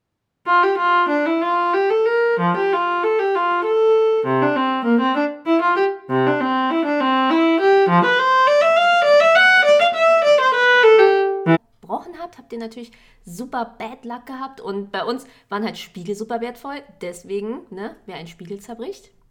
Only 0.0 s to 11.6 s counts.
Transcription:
0.46 F4
0.63 G4
0.78 F4
1.09 D4
1.26 E4
1.41 F4
1.74 G4
1.89 A4
2.05 A#4
2.40 F3
2.57 G4
2.72 F4
3.03 A4
3.19 G4
3.35 F4
3.65 A4
4.26 C3
4.41 D4
4.56 C4
4.85 A#3
5.00 C4
5.16 D4
5.46 E4
5.62 F4
5.76 G4
6.10 C3
6.27 D4
6.40 C4
6.70 E4
6.85 D4
7.00 C4
7.30 E4
7.60 G4
7.89 F3
8.04 B4
8.19 C5
8.47 D5
8.61 E5
8.76 F5
9.04 D5
9.20 E5
9.35 F#5
9.65 D5
9.80 F5
9.94 E5
10.24 D5
10.41 C5
10.54 B4
10.83 A4
10.98 G4
11.46 E3

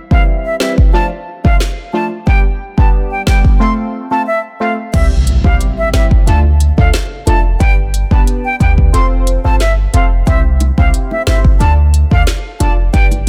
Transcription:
0.11 E3 G3 C4 E4 F5, kick
0.45 E5
0.60 E3 G3 C4 E4 E5, snare
0.78 kick
0.93 F3 A3 D4 F4 A5
1.44 F3 A3 D4 F4 F5, kick
1.60 snare
1.93 F3 A3 D4 F4 A5
2.27 G3 B3 D4 G4 G5, kick
2.78 G3 B3 D4 G4 A5, kick
3.11 G5
3.26 G3 B3 D4 G4 G5, kick, snare
3.44 kick
3.60 A3 C4 F4 A4 C6
4.11 A3 C4 F4 A4 A5
4.27 E5
4.60 A3 C4 F4 A4 F5
4.93 C2 G3 C4 E4 G4 E5, kick, closed hi-hat, crash, impact
5.27 closed hi-hat
5.44 C2 G3 C4 E4 G4 F5, kick
5.61 closed hi-hat
5.78 E5
5.93 G1 G3 C4 E4 G4 E5, snare, closed hi-hat
6.11 kick
6.27 D2 A3 D4 F4 A4 A5, closed hi-hat
6.60 closed hi-hat
6.78 D2 A3 D4 F4 A4 F5, kick
6.93 snare, closed hi-hat
7.27 F1 A3 D4 F4 A4 A5, closed hi-hat
7.60 G1 B3 D4 G4 B4 G5, kick, closed hi-hat
7.94 closed hi-hat
8.11 G1 B3 D4 G4 B4 A5, kick
8.27 closed hi-hat
8.45 G5
8.60 D2 B3 D4 G4 B4 G5, kick, closed hi-hat
8.78 kick
8.93 F1 C4 F4 A4 C5 C6, closed hi-hat
9.27 closed hi-hat
9.44 G1 C4 F4 A4 C5 A5
9.60 E5, snare, closed hi-hat
9.93 F1 C4 F4 A4 C5 F5, closed hi-hat
10.27 C2 C4 E4 G4 C5 E5, kick, closed hi-hat, high bongo
10.60 closed hi-hat, high bongo
10.78 C2 C4 E4 G4 C5 F5, kick, high bongo
10.94 closed hi-hat
11.11 E5, high bongo
11.27 G1 C4 E4 G4 C5 E5, snare, closed hi-hat, high bongo
11.45 kick
11.60 D2 D4 F4 A4 D5 A5, closed hi-hat, high bongo
11.94 closed hi-hat
12.11 D2 D4 F4 A4 D5 F5, kick
12.27 snare, closed hi-hat
12.60 F1 D4 F4 A4 D5 A5, closed hi-hat, low bongo
12.93 G1 D4 G4 B4 D5 G5, kick, closed hi-hat, high bongo
13.11 closed hi-hat, high bongo

